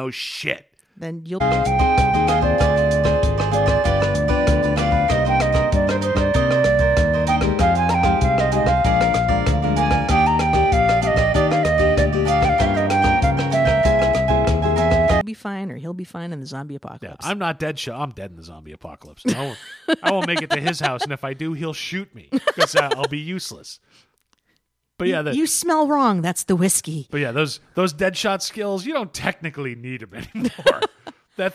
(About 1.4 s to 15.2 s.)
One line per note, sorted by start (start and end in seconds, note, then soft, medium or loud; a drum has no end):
1.40 1.62 C2 medium
1.40 1.95 F3 medium
1.40 1.77 C4 medium
1.40 1.77 D#4 medium
1.40 1.78 G#4 medium
1.40 1.68 F5 medium
1.51 1.63 G#4 soft
1.51 1.64 C5 soft
1.51 1.64 D#5 soft
1.51 cross-stick medium
1.64 1.79 C2 medium
1.64 2.30 G5 medium
1.64 muted cavaquinho stroke soft
1.64 closed hi-hat medium
1.79 2.07 C4 medium
1.79 2.07 D#4 medium
1.79 2.08 G#4 medium
1.79 2.11 G#4 medium
1.79 2.11 C5 medium
1.79 2.10 D#5 medium
1.79 kick medium
1.79 closed hi-hat soft
1.98 2.11 C2 medium
1.98 2.57 C3 medium
1.98 kick medium
1.98 cross-stick medium
1.98 closed hi-hat medium
2.13 2.53 D#2 medium
2.13 2.40 C4 medium
2.13 2.40 D#4 medium
2.13 2.40 G#4 medium
2.13 2.27 G#4 soft
2.13 2.27 C5 soft
2.13 2.28 D#5 soft
2.13 closed hi-hat soft
2.27 2.42 F4 medium
2.27 2.42 G#4 medium
2.27 2.41 C5 medium
2.27 2.40 D#5 medium
2.27 2.42 F5 medium
2.27 cross-stick medium
2.27 closed hi-hat medium
2.41 3.01 C4 medium
2.41 3.01 F4 medium
2.41 2.58 G#4 soft
2.41 3.01 G#4 medium
2.41 2.58 C5 soft
2.41 3.22 D5 medium
2.41 2.57 D#5 soft
2.41 kick medium
2.58 3.13 D2 loud
2.58 3.19 D3 medium
2.58 2.74 F4 medium
2.58 2.74 G#4 medium
2.58 2.74 C5 medium
2.58 2.74 D5 medium
2.58 kick medium
2.58 cross-stick medium
2.58 closed hi-hat medium
2.76 3.04 G#4 soft
2.76 3.03 C5 soft
2.76 3.02 D5 soft
2.76 closed hi-hat soft
2.91 closed hi-hat medium
3.04 3.47 C4 medium
3.04 3.48 F4 medium
3.04 3.48 G#4 medium
3.04 3.36 G#4 medium
3.04 3.36 C5 medium
3.04 3.35 D5 medium
3.04 kick medium
3.04 cross-stick medium
3.22 3.76 G#1 medium
3.22 3.82 D3 medium
3.22 kick medium
3.22 closed hi-hat medium
3.37 3.50 G#4 soft
3.37 3.51 C5 soft
3.37 3.52 D5 medium
3.37 cross-stick medium
3.51 3.79 C4 medium
3.51 3.67 F4 soft
3.51 3.79 F4 medium
3.51 3.67 G#4 medium
3.51 3.80 G#4 medium
3.51 3.66 C5 soft
3.51 3.65 D5 soft
3.51 4.75 D5 medium
3.51 closed hi-hat medium
3.66 3.83 G#4 soft
3.66 3.83 C5 medium
3.66 3.82 D5 medium
3.66 kick medium
3.66 cross-stick medium
3.66 closed hi-hat soft
3.84 4.12 G1 medium
3.84 4.44 G2 medium
3.84 4.26 F3 medium
3.84 4.27 B3 medium
3.84 4.27 D4 medium
3.84 3.99 F4 medium
3.84 3.99 G4 medium
3.84 3.99 B4 medium
3.84 3.99 D5 medium
3.84 kick medium
3.84 closed hi-hat medium
4.00 4.14 G4 soft
4.00 4.14 B4 soft
4.00 4.14 D5 soft
4.00 cross-stick medium
4.14 4.28 D2 medium
4.14 muted cavaquinho stroke soft
4.14 closed hi-hat soft
4.28 4.72 F3 medium
4.28 4.72 B3 medium
4.28 4.73 D4 medium
4.28 4.61 G4 medium
4.28 4.60 B4 medium
4.28 4.60 D5 medium
4.28 kick medium
4.47 4.61 D2 medium
4.47 5.07 D3 medium
4.47 kick medium
4.47 cross-stick medium
4.47 closed hi-hat medium
4.63 5.04 D2 medium
4.63 4.76 G4 soft
4.63 4.77 B4 soft
4.63 4.77 D5 soft
4.63 closed hi-hat soft
4.76 5.04 F3 medium
4.76 5.04 B3 medium
4.76 5.04 D4 medium
4.76 4.92 F4 medium
4.76 4.91 G4 medium
4.76 4.91 B4 medium
4.76 4.90 D5 medium
4.76 5.13 F5 medium
4.76 cross-stick medium
4.76 closed hi-hat soft
4.91 5.08 G4 soft
4.91 5.07 B4 soft
4.91 5.07 D5 soft
4.91 kick medium
5.08 5.63 C2 medium
5.08 5.69 C3 medium
5.08 5.20 D#3 medium
5.08 5.21 A#3 medium
5.08 5.21 D4 medium
5.08 5.23 D#4 medium
5.08 5.24 A#4 medium
5.08 5.24 C5 medium
5.08 5.24 D#5 medium
5.08 5.26 D#5 medium
5.08 kick medium
5.08 cross-stick medium
5.08 closed hi-hat medium
5.25 5.52 D#3 soft
5.25 5.52 A#3 medium
5.25 5.52 D4 medium
5.25 5.53 A#4 soft
5.25 5.52 C5 soft
5.25 5.51 D#5 soft
5.25 5.43 G5 medium
5.25 closed hi-hat soft
5.40 5.73 D#5 medium
5.40 cross-stick medium
5.40 closed hi-hat medium
5.52 5.66 D#3 medium
5.52 5.66 A#3 medium
5.52 5.66 D4 medium
5.52 5.85 A#4 medium
5.52 5.85 C5 medium
5.52 5.84 D#5 medium
5.52 kick medium
5.52 cross-stick medium
5.52 closed hi-hat soft
5.72 6.12 G2 medium
5.72 6.32 G2 medium
5.72 6.30 D#3 medium
5.72 6.30 A#3 medium
5.72 6.30 D4 medium
5.72 5.88 D5 medium
5.72 kick medium
5.72 closed hi-hat medium
5.87 6.00 A#4 soft
5.87 6.01 C5 soft
5.87 5.96 C5 medium
5.87 6.02 D#5 soft
5.87 cross-stick medium
5.87 closed hi-hat soft
6.01 6.17 D#4 soft
6.01 6.16 A#4 soft
6.01 6.15 C5 soft
6.01 6.18 C5 medium
6.01 6.14 D#5 soft
6.01 closed hi-hat medium
6.15 6.30 G2 medium
6.15 6.33 A#4 soft
6.15 6.32 C5 medium
6.15 7.24 D5 medium
6.15 6.32 D#5 medium
6.15 kick medium
6.15 cross-stick medium
6.15 closed hi-hat soft
6.34 6.94 C3 medium
6.34 6.61 C3 medium
6.34 6.53 D#3 medium
6.34 6.53 A#3 medium
6.34 6.53 D4 medium
6.34 6.49 D#4 medium
6.34 6.49 A#4 medium
6.34 6.49 C5 medium
6.34 6.50 D#5 medium
6.34 kick medium
6.34 closed hi-hat medium
6.51 6.65 A#4 soft
6.51 6.65 C5 soft
6.51 6.65 D#5 soft
6.51 cross-stick medium
6.64 6.92 C2 medium
6.64 7.23 D#3 soft
6.64 7.23 A#3 medium
6.64 muted cavaquinho stroke soft
6.64 cross-stick medium
6.64 closed hi-hat soft
6.79 7.11 A#4 medium
6.79 7.11 C5 medium
6.79 kick medium
6.79 closed hi-hat soft
6.97 7.50 D#2 medium
6.97 7.57 G2 medium
6.97 kick medium
6.97 cross-stick medium
6.97 closed hi-hat medium
7.13 7.26 A#4 soft
7.13 7.27 C5 soft
7.13 7.27 D#5 soft
7.27 7.38 D#3 medium
7.27 7.38 A#3 medium
7.27 7.38 D4 medium
7.27 7.42 D#4 medium
7.27 7.42 A#4 medium
7.27 7.42 C5 medium
7.27 7.41 D#5 medium
7.27 7.35 G5 medium
7.27 closed hi-hat medium
7.41 7.69 G#3 medium
7.41 7.69 D#4 medium
7.41 7.70 G4 medium
7.41 7.58 A#4 soft
7.41 7.58 C5 soft
7.41 7.57 D#5 soft
7.41 kick medium
7.41 cross-stick medium
7.41 closed hi-hat soft
7.59 8.13 F2 medium
7.59 8.19 F3 medium
7.59 7.74 D#4 medium
7.59 7.74 G#4 medium
7.59 7.74 C5 medium
7.59 7.75 F5 medium
7.59 kick medium
7.59 cross-stick medium
7.59 closed hi-hat medium
7.75 8.04 G#4 soft
7.75 8.04 C5 soft
7.75 8.02 F5 soft
7.75 7.92 G#5 medium
7.75 closed hi-hat soft
7.89 7.95 A#5 medium
7.89 cross-stick medium
7.89 closed hi-hat soft
7.94 8.22 G5 medium
8.03 8.47 G#3 soft
8.03 8.47 D#4 medium
8.03 8.48 G4 medium
8.03 8.36 G#4 medium
8.03 8.36 C5 medium
8.03 8.35 F5 medium
8.03 kick medium
8.03 cross-stick medium
8.03 closed hi-hat soft
8.21 8.62 C2 medium
8.21 8.81 C3 medium
8.21 8.42 F5 medium
8.21 kick medium
8.21 closed hi-hat medium
8.38 8.51 G#4 soft
8.38 8.51 C5 soft
8.38 8.54 D#5 medium
8.38 8.52 F5 medium
8.38 cross-stick medium
8.51 8.71 G#3 medium
8.51 8.67 D#4 soft
8.51 8.71 D#4 medium
8.51 8.71 G4 medium
8.51 8.67 G#4 soft
8.51 8.66 C5 soft
8.51 8.70 D#5 medium
8.51 8.65 F5 medium
8.51 closed hi-hat soft
8.64 8.79 C2 medium
8.64 8.83 G#4 medium
8.64 8.82 C5 medium
8.64 8.82 F5 medium
8.64 kick medium
8.64 cross-stick medium
8.69 9.51 F5 medium
8.84 9.11 A#1 medium
8.84 9.44 A#2 medium
8.84 9.14 F3 medium
8.84 9.14 G#3 medium
8.84 9.14 D4 medium
8.84 8.99 G#4 medium
8.84 8.99 A#4 medium
8.84 8.99 D5 medium
8.84 9.00 F5 medium
8.84 kick medium
8.84 closed hi-hat medium
9.00 9.13 A#4 soft
9.00 9.13 D5 medium
9.00 9.13 F5 soft
9.00 cross-stick medium
9.00 closed hi-hat soft
9.13 9.42 A#1 medium
9.13 muted cavaquinho stroke soft
9.13 cross-stick medium
9.13 closed hi-hat soft
9.28 9.56 F3 medium
9.28 9.56 G#3 medium
9.28 9.57 D4 medium
9.28 9.61 A#4 medium
9.28 9.60 D5 medium
9.28 9.61 F5 medium
9.28 kick medium
9.46 10.00 D2 medium
9.46 10.06 F2 medium
9.46 kick medium
9.46 cross-stick medium
9.46 closed hi-hat medium
9.62 10.05 F3 medium
9.62 10.05 G#3 medium
9.62 10.05 D4 medium
9.62 9.75 A#4 soft
9.62 9.77 D5 soft
9.62 9.76 F5 soft
9.76 9.92 G#4 medium
9.76 9.92 A#4 medium
9.76 9.89 D5 medium
9.76 9.91 F5 medium
9.76 10.08 G#5 medium
9.76 closed hi-hat soft
9.90 10.08 A#4 soft
9.90 10.07 D5 medium
9.90 10.07 F5 soft
9.90 kick medium
9.90 cross-stick medium
9.90 closed hi-hat soft
10.09 10.63 D#2 medium
10.09 10.69 D#3 soft
10.09 10.52 A#3 medium
10.09 10.24 D4 medium
10.09 10.52 D4 medium
10.09 10.24 G4 medium
10.09 10.52 G4 medium
10.09 10.25 D5 medium
10.09 10.24 D#5 medium
10.09 10.28 G5 loud
10.09 kick medium
10.09 cross-stick medium
10.09 closed hi-hat medium
10.26 10.54 G4 soft
10.26 10.53 D5 soft
10.26 10.54 D#5 soft
10.26 10.42 A#5 medium
10.26 closed hi-hat soft
10.39 10.74 G5 medium
10.39 cross-stick medium
10.39 closed hi-hat soft
10.53 10.97 A#3 medium
10.53 10.98 G4 medium
10.53 10.86 G4 medium
10.53 10.85 D5 medium
10.53 10.86 D#5 medium
10.53 kick medium
10.53 cross-stick medium
10.53 closed hi-hat soft
10.72 11.12 A#1 medium
10.72 11.31 A#2 medium
10.72 11.03 F5 loud
10.72 kick medium
10.72 closed hi-hat medium
10.88 11.01 G4 soft
10.88 11.02 D5 soft
10.88 11.02 D#5 soft
10.88 cross-stick medium
10.88 closed hi-hat soft
11.02 11.21 A#3 medium
11.02 11.17 D4 medium
11.02 11.21 D4 medium
11.02 11.17 G4 soft
11.02 11.22 G4 medium
11.02 11.15 D5 soft
11.02 11.16 D#5 medium
11.02 11.08 F5 medium
11.02 closed hi-hat soft
11.07 11.32 D#5 medium
11.14 11.30 A#1 medium
11.14 11.33 G4 medium
11.14 11.32 D5 medium
11.14 11.33 D#5 medium
11.14 kick medium
11.14 cross-stick medium
11.14 closed hi-hat soft
11.34 11.94 D#3 medium
11.34 11.61 D#3 medium
11.34 11.64 A#3 medium
11.34 11.49 D4 medium
11.34 11.64 D4 medium
11.34 11.49 G4 medium
11.34 11.64 G4 medium
11.34 11.49 D5 medium
11.34 11.50 D#5 medium
11.34 kick medium
11.34 closed hi-hat medium
11.50 11.64 G4 soft
11.50 11.64 D5 soft
11.50 11.64 D#5 soft
11.50 11.65 F5 medium
11.50 cross-stick medium
11.63 11.92 D#2 medium
11.63 11.96 D#5 medium
11.63 muted cavaquinho stroke soft
11.63 cross-stick medium
11.63 closed hi-hat soft
11.78 12.06 A#3 medium
11.78 12.07 D4 medium
11.78 12.07 G4 medium
11.78 12.11 G4 medium
11.78 12.10 D5 medium
11.78 12.11 D#5 medium
11.78 kick medium
11.78 closed hi-hat soft
11.96 12.51 D2 medium
11.96 12.56 A#2 medium
11.96 12.05 D5 medium
11.96 kick medium
11.96 cross-stick medium
11.96 closed hi-hat medium
12.13 12.55 A#3 medium
12.13 12.55 D4 medium
12.13 12.56 G4 medium
12.13 12.25 G4 soft
12.13 12.26 D5 medium
12.13 12.25 D#5 soft
12.25 12.41 D4 medium
12.25 12.41 G4 medium
12.25 12.39 D5 medium
12.25 12.40 D#5 medium
12.25 12.46 F5 loud
12.25 closed hi-hat medium
12.40 12.58 G4 soft
12.40 12.57 D5 soft
12.40 12.57 D#5 soft
12.40 kick medium
12.40 cross-stick medium
12.40 closed hi-hat soft
12.45 12.50 G5 medium
12.49 12.62 F5 loud
12.58 13.13 G2 loud
12.58 13.19 G2 medium
12.58 13.02 F3 medium
12.58 13.02 A#3 medium
12.58 13.02 C#4 medium
12.58 12.73 F4 medium
12.58 12.74 A#4 medium
12.58 12.73 C#5 medium
12.58 12.67 E5 medium
12.58 12.73 G5 medium
12.58 kick medium
12.58 cross-stick medium
12.58 closed hi-hat medium
12.66 12.78 F5 loud
12.74 13.03 A#4 soft
12.74 13.02 C#5 soft
12.74 12.89 D#5 medium
12.74 13.01 G5 soft
12.74 closed hi-hat soft
12.89 13.19 G5 medium
12.89 cross-stick medium
12.89 closed hi-hat medium
13.02 13.47 F3 soft
13.02 13.48 A#3 medium
13.02 13.48 C#4 medium
13.02 13.36 A#4 medium
13.02 13.35 C#5 medium
13.02 13.35 G5 medium
13.02 kick medium
13.02 cross-stick medium
13.02 closed hi-hat soft
13.22 13.82 G2 medium
13.22 13.62 C#3 medium
13.22 13.30 F5 medium
13.22 kick medium
13.22 closed hi-hat medium
13.37 13.50 A#4 soft
13.37 13.50 C#5 soft
13.37 13.51 G5 soft
13.37 cross-stick medium
13.50 13.79 F3 medium
13.50 13.80 A#3 medium
13.50 13.80 C#4 medium
13.50 13.66 F4 soft
13.50 13.66 A#4 soft
13.50 13.65 C#5 soft
13.50 14.48 E5 medium
13.50 13.64 G5 medium
13.50 closed hi-hat medium
13.65 13.80 C#2 medium
13.65 13.82 A#4 medium
13.65 13.82 C#5 medium
13.65 13.82 G5 medium
13.65 kick medium
13.65 cross-stick medium
13.83 14.12 C2 medium
13.83 14.44 C3 medium
13.83 14.14 A#3 medium
13.83 14.15 E4 medium
13.83 14.15 G#4 medium
13.83 13.99 A#4 medium
13.83 13.99 C5 medium
13.83 13.99 E5 medium
13.83 13.98 G#5 medium
13.83 kick medium
13.83 closed hi-hat medium
13.99 14.12 C5 soft
13.99 14.13 E5 soft
13.99 14.13 G#5 soft
13.99 cross-stick medium
13.99 closed hi-hat soft
14.13 14.44 C2 medium
14.13 muted cavaquinho stroke soft
14.13 cross-stick medium
14.13 closed hi-hat soft
14.28 14.57 A#3 medium
14.28 14.57 E4 medium
14.28 14.58 G#4 medium
14.28 14.61 C5 medium
14.28 14.61 E5 medium
14.28 14.60 G#5 medium
14.28 kick medium
14.47 14.76 D#2 medium
14.47 15.07 C3 medium
14.47 kick medium
14.47 cross-stick medium
14.47 closed hi-hat medium
14.62 15.06 A#3 medium
14.62 15.06 E4 medium
14.62 15.06 G#4 medium
14.62 14.76 C5 soft
14.62 14.76 E5 soft
14.62 14.77 G#5 soft
14.76 15.06 E2 medium
14.76 14.92 A#4 medium
14.76 14.90 C5 medium
14.76 15.12 E5 medium
14.76 14.89 E5 medium
14.76 14.89 G#5 medium
14.76 closed hi-hat soft
14.90 15.08 C5 soft
14.90 15.07 E5 soft
14.90 15.07 G#5 soft
14.90 kick medium
14.90 cross-stick medium
14.90 closed hi-hat soft
15.08 15.21 F2 medium
15.08 15.21 F3 medium
15.08 15.21 C4 medium
15.08 15.21 D#4 soft
15.08 15.21 F4 medium
15.08 15.21 G#4 medium
15.08 15.21 C5 medium
15.08 15.21 D#5 medium
15.08 15.21 D#5 loud
15.08 kick medium
15.08 cross-stick medium
15.08 closed hi-hat medium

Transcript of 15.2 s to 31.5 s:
be fine or he'll be fine in the zombie Yeah, apocalypse. I'm not dead. Shot. I'm dead in the zombie apocalypse. I won't, I won't make it to his house, and if I do, he'll shoot me because uh, I'll be useless. But yeah, the, you smell wrong. That's the whiskey. But yeah, those those dead shot skills, you don't technically need them anymore. that